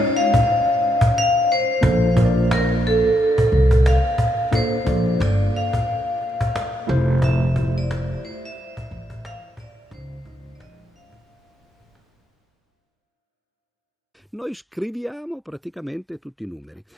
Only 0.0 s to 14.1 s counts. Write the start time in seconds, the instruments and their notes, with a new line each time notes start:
Already playing: tine electric piano G#3 C#4 D#4 F4 C#5, vibraphone C#5
0.14 vibraphone F5, cajon slap
0.34 cajon bass
0.48 cajon slap
0.69 cajon slap
0.81 cajon slap
1.01 cajon bass
1.18 vibraphone F5
1.52 vibraphone C5
1.81 upright bass A#1, tine electric piano A#3 D4 F4 A4 C5, cajon bass
2.15 tine electric piano A#3 D4 F4 A#4 C5, cajon bass
2.25 tine electric piano D5
2.51 vibraphone A#4, cajon slap
2.83 vibraphone A4, cajon slap
3.18 cajon slap
3.38 muted upright bass stroke, cajon bass
3.51 upright bass C2, cajon slap
3.71 cajon bass
3.86 vibraphone F5, cajon slap
4.18 cajon bass
4.51 tine electric piano A#3 D4 F4 A4 D5, cajon bass
4.55 vibraphone C5
4.85 upright bass A#1, tine electric piano A#3 D4 F4 A4 D5, cajon bass
5.20 upright bass G1, vibraphone D5, cajon slap
5.53 vibraphone F5, cajon slap
5.73 cajon bass
5.88 cajon slap
6.21 cajon slap
6.41 cajon bass
6.56 cajon slap
6.87 upright bass F1, tine electric piano A3 E4 F4 G4 C5, cajon slap
7.22 vibraphone E5, cajon bass
7.54 tine electric piano G3 E4 F4 G4 C5, cajon bass
7.61 tine electric piano A3
7.78 vibraphone D5
7.91 cajon slap
8.23 vibraphone C5, cajon slap
8.45 vibraphone E5
8.57 cajon slap
8.77 muted upright bass stroke, cajon bass
8.90 upright bass A1, cajon slap
9.10 cajon bass
9.25 vibraphone F5, cajon slap
9.57 vibraphone D5, cajon bass
9.91 upright bass C#2, tine electric piano G#3 C#4 D#4 F4 C5, vibraphone C5, cajon bass
10.24 upright bass C#2, tine electric piano G#3 C#4 D#4 F4 D#5, cajon bass
10.55 vibraphone D5
10.60 upright bass A#1, vibraphone D#5, cajon slap
10.93 vibraphone F5, cajon slap
11.12 cajon bass
11.27 cajon slap
11.48 cajon slap
11.60 cajon slap
11.80 cajon bass
11.95 cajon slap
12.27 cajon slap